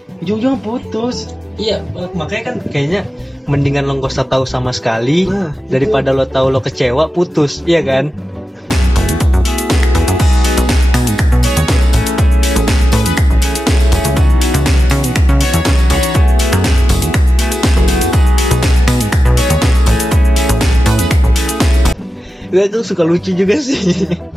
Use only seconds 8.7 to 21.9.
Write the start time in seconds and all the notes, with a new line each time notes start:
Already playing: F#2 A3 B3 E4 F#4 G#4
8.70 A3 B3 E4 G#4, kick, snare, closed hi-hat, tambourine, shaker
8.83 B3 E4 G#4, tambourine, shaker
8.95 F#1 A3 B3 E4 G#4, open hi-hat, tambourine
9.08 E2, closed hi-hat, tambourine, shaker
9.20 kick, closed hi-hat, tambourine, shaker
9.33 F#2, tambourine, shaker
9.44 A3 B3 E4 G#4, open hi-hat, tambourine
9.58 closed hi-hat, tambourine, shaker
9.69 A3 B3 E4 F#4 G#4, kick, snare, closed hi-hat, shaker
9.82 B3 E4 G#4, finger snap, tambourine, shaker
9.94 E2 A3 B3 E4 G#4, open hi-hat, tambourine
10.07 F#2 B3 E4 G#4, closed hi-hat, tambourine, shaker
10.19 F#3 G#3 B3 D#4 F#4 G#4, kick, closed hi-hat, crash, tambourine, shaker
10.33 shaker
10.44 F#3 B3 D#4 G#4, open hi-hat, tambourine
10.57 B1 B3 D#4 G#4, closed hi-hat, tambourine, shaker
10.69 F#3 B3 D#4 G#4, kick, snare, closed hi-hat, tambourine, shaker
10.82 B3 D#4 G#4, shaker
10.94 B2, finger snap, open hi-hat, tambourine
11.07 G#2 B3 D#4 G#4, closed hi-hat, tambourine, shaker
11.18 B2, finger snap, kick, closed hi-hat, tambourine, shaker
11.31 B2 B3 D#4 G#4, shaker
11.43 F#3 B3 D#4 G#4 C#5, open hi-hat, tambourine
11.56 D#2 B3 D#4 G#4, closed hi-hat, tambourine, shaker
11.68 B2 F#3 A3 B3 C#4 D#4 E4 G#4 A4, kick, snare, closed hi-hat, tambourine, shaker
11.81 B3 D#4 G#4, tambourine, shaker
11.93 A1 E3 A3 C#4 G#4, open hi-hat, tambourine
12.06 closed hi-hat, tambourine, shaker
12.17 E3 A3 C#4 E4 G#4, kick, closed hi-hat, tambourine, shaker
12.32 shaker
12.42 E3 A3 C#4 G#4, open hi-hat, tambourine
12.55 A1 A3 C#4 G#4, closed hi-hat, tambourine, shaker
12.67 E3 A3 C#4 G#4, kick, snare, closed hi-hat, tambourine, shaker
12.80 A3 C#4 G#4, shaker
12.92 A2 B4, open hi-hat, tambourine
13.05 E2 A3 C#4 G#4 B4, closed hi-hat, tambourine, shaker
13.17 finger snap, kick, closed hi-hat, tambourine, shaker
13.29 A1 A3 C#4 G#4, shaker
13.41 E3 A3 C#4 G#4, open hi-hat, tambourine
13.54 A3 C#4 G#4, closed hi-hat, tambourine, shaker
13.66 E3 A3 C#4 E4 G#4, kick, snare, closed hi-hat, tambourine, shaker
13.79 A3 C#4 G#4, tambourine, shaker
13.91 E1 E3 A3 C#4 G#4, open hi-hat, tambourine
14.04 C#2, closed hi-hat, tambourine, shaker
14.16 E3 B3 C#4 D#4 F#4, kick, closed hi-hat, tambourine, shaker
14.30 shaker
14.40 E3 B3 D#4 F#4, open hi-hat, tambourine
14.53 C#2 D#4 F#4, closed hi-hat, tambourine, shaker
14.66 E3 B3 D#4 F#4, kick, snare, closed hi-hat, tambourine, shaker
14.78 B3 D#4 F#4, shaker
14.90 C#3, finger snap, open hi-hat, tambourine
15.03 B2 B3 D#4 F#4, closed hi-hat, tambourine, shaker
15.16 C#3, finger snap, kick, closed hi-hat, tambourine, shaker
15.28 C#3 B3 D#4 F#4, shaker
15.40 E3 B3 D#4 F#4 C#5, open hi-hat, tambourine
15.53 E2 B3 D#4 F#4, closed hi-hat, tambourine, shaker
15.65 C#3 E3 B3 C#4 D#4 F#4, kick, snare, closed hi-hat, tambourine, shaker
15.78 tambourine, shaker
15.89 C#2 E3 B3 D#4 F#4 C#5, open hi-hat, tambourine
16.03 closed hi-hat, tambourine, shaker
16.14 A3 B3 E4 F#4 G#4, kick, closed hi-hat, tambourine, shaker
16.28 shaker
16.39 A3 B3 E4 G#4, open hi-hat, tambourine
16.52 F#2 B3 E4 G#4, finger snap, closed hi-hat, tambourine, shaker
16.64 A3 B3 E4 G#4, kick, snare, closed hi-hat, tambourine, shaker
16.77 B3 E4 G#4, shaker
16.89 F#1, open hi-hat, tambourine
17.02 E2 B3 E4 G#4, closed hi-hat, tambourine, shaker
17.14 finger snap, kick, closed hi-hat, tambourine, shaker
17.26 B3 E4 G#4, shaker
17.38 A3 B3 E4 G#4, open hi-hat, tambourine
17.51 B3 E4 G#4, closed hi-hat, tambourine, shaker
17.63 A3 B3 E4 G#4, kick, snare, closed hi-hat, tambourine, shaker
17.76 F#1 A3 B3 E4 F#4 G#4, tambourine, shaker
17.87 A3 B3 E4 G#4, open hi-hat, tambourine
18.01 F#2, closed hi-hat, tambourine, shaker
18.13 F#3 G#3 B3 D#4 F#4 G#4, kick, closed hi-hat, tambourine, shaker
18.27 shaker
18.37 F#3 B3 D#4 G#4, open hi-hat, tambourine
18.50 B1 B3 D#4 G#4, closed hi-hat, tambourine, shaker
18.62 F#3 B3 D#4 G#4, kick, snare, closed hi-hat, tambourine, shaker
18.75 B3 D#4 G#4, shaker
18.87 B2, finger snap, open hi-hat, tambourine
18.99 G#2 B3 D#4 G#4, closed hi-hat, tambourine, shaker
19.12 B2, finger snap, kick, closed hi-hat, tambourine, shaker
19.24 B2 B3 D#4 G#4, shaker
19.36 F#3 B3 D#4 G#4 C#5, open hi-hat, tambourine
19.49 D#2 B3 D#4 G#4, closed hi-hat, tambourine, shaker
19.61 B2 F#3 A3 B3 C#4 D#4 E4 G#4 A4, kick, snare, closed hi-hat, tambourine, shaker
19.74 B3 D#4 G#4, tambourine, shaker
19.86 A1 E3 A3 C#4 G#4, open hi-hat, tambourine
20.00 closed hi-hat, tambourine, shaker
20.11 E3 A3 C#4 E4 G#4, kick, closed hi-hat, tambourine, shaker
20.25 shaker
20.35 E3 A3 C#4 G#4, open hi-hat, tambourine
20.48 A1 A3 G#4, closed hi-hat, tambourine, shaker
20.60 E3 A3 C#4 G#4, kick, snare, closed hi-hat, tambourine, shaker
20.73 A3 C#4 G#4, shaker
20.86 A2 B4, open hi-hat, tambourine
20.98 E2 A3 C#4 G#4 B4, closed hi-hat, tambourine, shaker
21.11 finger snap, kick, closed hi-hat, tambourine, shaker
21.23 A1 A3 C#4 G#4, shaker
21.35 E3 A3 C#4 G#4, open hi-hat, tambourine
21.48 A3 C#4 G#4, closed hi-hat, tambourine, shaker
21.60 E3 A3 C#4 E4 G#4, kick, snare, closed hi-hat, tambourine, shaker
21.74 tambourine, shaker
21.84 E1 E3 A3 C#4 G#4, open hi-hat, tambourine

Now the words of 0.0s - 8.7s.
Ujung-ujungnya putus. Iya makanya kan kayaknya mendingan lo gak usah tahu sama sekali Nah, itu. daripada lo tahu lo kecewa putus. Iya kan?